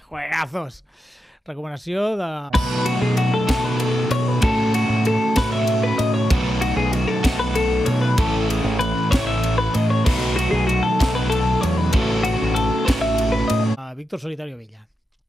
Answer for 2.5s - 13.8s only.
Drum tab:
CC |x-----|------|------|------|
RD |-xxxxx|xxxxxx|xxxxxx|xxxxxx|
SD |---o--|---o--|---o--|---o--|
BD |o--o--|o--o--|o--o--|o--o--|

CC |x-----|------|
RD |-xxxxx|xxxxxx|
SD |---o--|---o--|
BD |o--o--|o--o--|